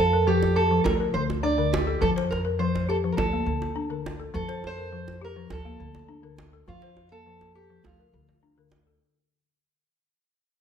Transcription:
0.00 0.81 F2 medium
0.00 0.28 A4 medium
0.00 0.27 C5 medium
0.13 0.57 A#4 medium
0.13 djembe slap soft
0.27 0.56 F3 medium
0.27 0.57 G4 medium
0.27 djembe slap soft
0.42 djembe slap medium
0.42 djembe tone soft
0.56 1.00 G4 medium
0.56 0.84 A4 medium
0.71 0.86 F3 medium
0.84 1.12 D2 medium
0.84 0.92 A#4 medium
0.84 djembe slap medium
0.84 djembe tone medium
0.84 djembe bass medium
1.00 1.44 A#4 medium
1.14 1.98 D2 medium
1.14 1.44 D3 medium
1.14 1.22 C5 medium
1.30 djembe slap medium
1.30 djembe tone medium
1.43 1.87 D4 medium
1.43 1.71 D5 medium
1.58 1.87 D3 medium
1.58 2.02 A#4 medium
1.73 2.03 G4 medium
1.73 djembe slap medium
1.73 djembe tone medium
1.87 2.16 A4 medium
1.87 djembe slap soft
2.01 3.14 F2 medium
2.01 2.31 F3 medium
2.01 2.09 A4 medium
2.01 djembe slap soft
2.01 djembe bass medium
2.16 2.60 C5 medium
2.16 djembe slap medium
2.31 2.39 A#4 medium
2.31 djembe slap soft
2.31 djembe tone medium
2.45 2.89 A#4 medium
2.45 djembe slap soft
2.59 2.89 F3 medium
2.59 2.89 C5 medium
2.59 djembe slap soft
2.75 djembe slap medium
2.75 djembe tone medium
2.89 3.33 G4 medium
2.89 2.95 A4 medium
3.04 3.18 F3 medium
3.12 3.17 A#4 medium
3.17 3.45 D2 medium
3.17 4.01 A4 medium
3.17 djembe slap medium
3.17 djembe tone medium
3.17 djembe bass medium
3.33 3.76 A#3 medium
3.46 4.30 D2 medium
3.46 3.76 D3 medium
3.62 djembe slap medium
3.62 djembe tone medium
3.76 4.20 D4 medium
3.90 4.20 D3 medium
3.90 4.34 A#4 medium
4.06 djembe slap medium
4.06 djembe tone medium
4.20 4.49 A4 medium
4.20 djembe slap soft
4.34 5.47 F2 medium
4.34 4.63 F3 medium
4.34 4.65 A4 medium
4.34 djembe slap soft
4.34 djembe bass medium
4.49 4.92 C5 medium
4.49 djembe slap soft
4.64 5.20 C5 loud
4.64 djembe slap soft
4.64 djembe tone medium
4.78 5.22 A#4 medium
4.78 djembe slap soft
4.92 5.22 F3 medium
4.92 djembe slap soft
5.08 djembe slap medium
5.08 djembe tone medium
5.21 5.66 G4 medium
5.21 5.52 A#4 medium
5.36 5.51 F3 medium
5.50 5.78 D2 medium
5.50 6.35 A4 medium
5.50 djembe slap medium
5.50 djembe tone medium
5.50 djembe bass medium
5.65 6.09 A#3 medium
5.80 6.64 D2 medium
5.80 6.09 D3 medium
5.95 djembe slap medium
5.95 djembe tone soft
6.09 6.53 D4 medium
6.23 6.53 D3 medium
6.23 6.67 A#4 medium
6.38 djembe slap medium
6.38 djembe tone medium
6.53 6.82 A4 medium
6.53 djembe slap soft
6.68 7.80 F2 medium
6.68 6.97 F3 medium
6.68 7.09 F4 medium
6.68 djembe bass medium
6.82 7.26 C5 medium
6.82 djembe slap medium
6.97 djembe slap soft
6.97 djembe tone medium
7.12 7.55 A#3 medium
7.12 7.52 A4 loud
7.12 djembe slap soft
7.26 7.55 F3 medium
7.26 djembe slap soft
7.41 djembe slap medium
7.41 djembe tone medium
7.55 7.85 G4 medium
7.55 7.99 G4 medium
7.55 djembe slap soft
7.70 7.84 F3 medium
7.84 8.11 D2 medium
7.84 8.69 F4 medium
7.84 djembe slap medium
7.84 djembe tone medium
7.84 djembe bass medium
8.00 8.43 A#4 medium
8.13 8.97 D2 medium
8.13 8.43 D3 medium
8.29 djembe slap soft
8.29 djembe tone soft
8.42 8.87 D4 medium
8.42 djembe slap soft
8.58 8.87 D3 medium
8.58 9.01 A#4 medium
8.72 djembe slap medium
8.72 djembe tone medium
8.86 9.16 A4 medium
8.86 djembe slap soft

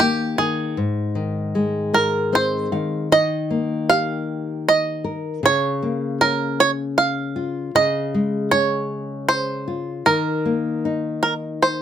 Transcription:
0.00 0.37 D#3 medium
0.00 0.75 A#3 soft
0.00 0.40 G4 medium
0.38 0.76 D#3 soft
0.38 2.28 G#4 medium
0.77 2.72 G#2 medium
1.15 2.67 D#3 soft
1.55 3.07 G#3 medium
1.94 2.30 A#4 medium
1.94 2.34 A#4 medium
2.32 3.09 C4 soft
2.32 2.69 C5 medium
2.32 3.12 C5 medium
2.72 3.10 D#3 soft
2.72 3.08 F5 medium
3.12 5.40 D#3 medium
3.12 3.89 D#5 medium
3.51 5.01 A#3 soft
3.89 5.40 G4 soft
3.89 4.68 F5 medium
4.68 5.45 D#5 medium
5.04 5.42 A#4 soft
5.43 7.70 C#3 medium
5.43 6.18 C#5 loud
5.82 7.32 A#3 soft
6.21 7.70 C#4 medium
6.21 6.60 A#4 medium
6.60 6.70 C#5 medium
6.98 7.70 F5 medium
7.36 7.73 F4 soft
7.75 10.02 C#3 medium
7.75 8.48 D#5 loud
8.14 9.64 G#3 soft
8.51 10.02 C#4 medium
8.51 9.28 C#5 medium
9.29 10.08 C5 medium
9.68 10.05 F4 soft
10.06 11.82 D#3 medium
10.06 11.21 A#4 medium
10.45 11.82 A#3 soft
10.85 11.82 D#4 medium
11.23 11.33 A#4 medium
11.62 11.82 C5 medium

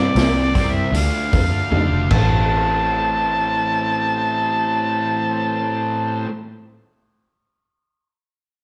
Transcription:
0.00 0.14 C3 medium
0.00 0.15 G3 medium
0.00 0.15 C4 medium
0.00 0.73 D5 medium
0.15 0.79 C2 medium
0.15 0.52 C3 medium
0.15 0.53 G3 medium
0.15 0.46 C4 medium
0.15 0.53 C4 medium
0.15 0.47 E4 medium
0.15 0.47 G4 medium
0.15 0.47 D5 medium
0.15 snare loud
0.15 open hi-hat medium
0.53 0.91 C3 medium
0.53 0.91 G3 medium
0.53 0.85 C4 medium
0.53 0.91 C4 medium
0.53 0.86 E4 medium
0.53 0.86 G4 medium
0.53 0.86 C5 medium
0.53 kick medium
0.53 open hi-hat medium
0.72 0.96 E5 medium
0.92 1.09 D2 medium
0.92 1.31 D3 medium
0.92 1.32 A3 medium
0.92 1.32 D4 medium
0.92 1.24 D4 medium
0.92 1.24 F4 medium
0.92 1.24 A4 medium
0.92 1.25 D5 medium
0.92 open hi-hat medium
0.96 2.08 F5 medium
1.31 1.49 F2 medium
1.31 1.70 D3 medium
1.31 1.70 A3 medium
1.31 1.63 D4 medium
1.31 1.70 D4 medium
1.31 1.63 F4 medium
1.31 1.64 A4 medium
1.31 1.64 D5 medium
1.31 kick medium
1.31 open hi-hat medium
1.71 1.88 F2 medium
1.71 2.09 D3 medium
1.71 2.10 A3 medium
1.71 2.11 D4 medium
1.71 2.03 D4 medium
1.71 2.03 F4 medium
1.71 2.04 D5 loud
1.71 high tom medium
1.75 2.04 A4 medium
1.91 2.09 F1 medium
2.09 6.23 A1 medium
2.09 6.25 A2 medium
2.09 6.27 E3 loud
2.09 6.23 A5 medium
2.09 kick medium
2.09 crash medium
2.14 6.30 A3 medium
2.14 6.28 C4 medium
2.14 6.26 E4 medium
2.14 6.27 A4 medium
2.14 6.27 C5 medium

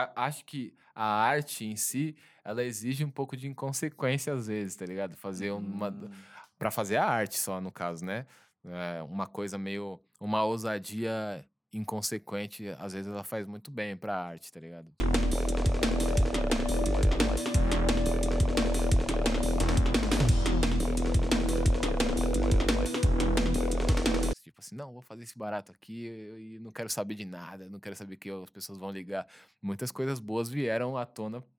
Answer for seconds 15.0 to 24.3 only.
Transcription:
15.00 15.30 E1 medium
15.00 24.33 B3 medium
15.00 24.33 E4 medium
15.00 20.26 D5 loud
15.14 snare loud
15.14 closed hi-hat medium
15.14 ride medium
15.23 snare soft
15.31 16.29 E1 medium
15.31 open hi-hat medium
15.31 ride medium
15.49 closed hi-hat medium
15.49 ride medium
15.57 snare medium
15.66 kick loud
15.66 closed hi-hat medium
15.66 ride medium
15.74 snare soft
15.83 snare loud
15.83 closed hi-hat medium
15.83 ride medium
15.91 snare medium
16.00 snare medium
16.00 open hi-hat medium
16.00 ride medium
16.09 ride soft
16.17 kick loud
16.17 closed hi-hat medium
16.17 ride medium
16.26 16.51 D1 medium
16.26 snare soft
16.34 snare soft
16.34 closed hi-hat medium
16.34 ride medium
16.51 16.67 C1 medium
16.51 snare loud
16.51 closed hi-hat medium
16.51 ride medium
16.60 snare medium
16.60 snare soft
16.69 16.84 E1 loud
16.69 open hi-hat medium
16.69 ride medium
16.86 17.36 G1 loud
16.86 closed hi-hat medium
16.86 ride medium
16.94 snare soft
17.03 kick loud
17.03 closed hi-hat medium
17.03 ride medium
17.11 snare soft
17.20 snare loud
17.20 closed hi-hat medium
17.20 ride medium
17.29 snare soft
17.37 snare soft
17.37 open hi-hat medium
17.37 ride medium
17.46 snare soft
17.54 18.04 E1 loud
17.54 kick loud
17.54 closed hi-hat loud
17.54 ride medium
17.71 snare soft
17.71 closed hi-hat medium
17.71 ride medium
17.89 snare loud
17.89 closed hi-hat medium
17.89 ride medium
17.97 snare medium
17.97 snare soft
18.06 19.02 E1 loud
18.06 open hi-hat medium
18.06 ride medium
18.23 closed hi-hat medium
18.23 ride medium
18.32 snare medium
18.40 kick loud
18.40 closed hi-hat medium
18.40 ride medium
18.49 snare soft
18.57 snare loud
18.57 closed hi-hat loud
18.57 ride medium
18.66 snare medium
18.74 snare medium
18.74 open hi-hat medium
18.74 ride medium
18.83 ride soft
18.91 kick loud
18.91 closed hi-hat loud
18.91 ride medium
19.00 19.29 D#1 loud
19.00 snare soft
19.09 snare soft
19.09 closed hi-hat medium
19.09 ride medium
19.26 19.42 D1 loud
19.26 snare loud
19.26 closed hi-hat medium
19.26 ride medium
19.34 snare medium
19.34 snare soft
19.43 19.59 E1 medium
19.43 open hi-hat medium
19.43 ride medium
19.60 19.93 E1 medium
19.60 snare loud
19.60 closed hi-hat medium
19.60 ride medium
19.69 snare loud
19.69 ride medium
19.77 kick loud
19.77 closed hi-hat medium
19.77 ride medium
19.86 snare soft
19.94 20.27 G1 loud
19.94 snare loud
19.94 closed hi-hat loud
19.94 ride medium
20.03 snare loud
20.03 high tom medium
20.03 ride medium
20.11 snare medium
20.11 snare loud
20.11 open hi-hat medium
20.11 ride medium
20.20 snare loud
20.20 snare soft
20.20 mid tom medium
20.20 ride medium
20.29 20.79 E1 loud
20.29 24.33 B4 medium
20.29 kick loud
20.29 closed hi-hat loud
20.29 crash medium
20.29 ride medium
20.46 snare medium
20.46 closed hi-hat medium
20.46 ride medium
20.63 snare loud
20.63 closed hi-hat medium
20.63 ride medium
20.71 snare medium
20.71 snare soft
20.80 21.78 E1 medium
20.80 open hi-hat medium
20.80 ride medium
20.97 closed hi-hat medium
20.97 ride medium
21.06 snare medium
21.14 kick loud
21.14 closed hi-hat medium
21.14 ride medium
21.23 snare soft
21.32 snare loud
21.32 closed hi-hat loud
21.32 ride medium
21.40 snare medium
21.49 snare medium
21.49 open hi-hat medium
21.49 ride medium
21.57 ride soft
21.66 kick loud
21.66 closed hi-hat loud
21.66 ride medium
21.74 22.00 D1 medium
21.74 snare soft
21.83 snare medium
21.83 closed hi-hat medium
21.83 ride medium
22.00 22.16 C1 medium
22.00 snare loud
22.00 closed hi-hat medium
22.00 ride medium
22.09 snare medium
22.09 snare soft
22.17 22.33 E1 loud
22.17 open hi-hat medium
22.17 ride medium
22.34 22.84 G1 loud
22.34 closed hi-hat medium
22.34 ride medium
22.43 snare soft
22.51 kick loud
22.51 closed hi-hat medium
22.51 ride medium
22.60 snare soft
22.69 snare loud
22.69 closed hi-hat loud
22.69 ride medium
22.77 snare soft
22.86 snare soft
22.86 open hi-hat medium
22.86 ride medium
22.94 snare soft
22.94 snare medium
23.03 23.53 E1 loud
23.03 kick loud
23.03 closed hi-hat loud
23.03 ride medium
23.20 snare soft
23.20 closed hi-hat medium
23.20 ride medium
23.37 snare loud
23.37 closed hi-hat medium
23.37 ride medium
23.46 snare medium
23.46 snare soft
23.54 24.33 E1 medium
23.54 open hi-hat medium
23.54 ride medium
23.71 closed hi-hat medium
23.71 ride loud
23.80 snare medium
23.89 kick loud
23.89 snare loud
23.89 closed hi-hat medium
23.89 ride medium
23.97 snare loud
23.97 ride medium
24.06 snare loud
24.06 closed hi-hat medium
24.06 ride medium
24.14 snare loud
24.14 ride medium
24.23 snare medium
24.23 open hi-hat medium
24.23 ride medium

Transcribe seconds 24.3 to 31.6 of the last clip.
Tipo assim, não, vou fazer esse barato aqui e não quero saber de nada, não quero saber que as pessoas vão ligar. Muitas coisas boas vieram à tona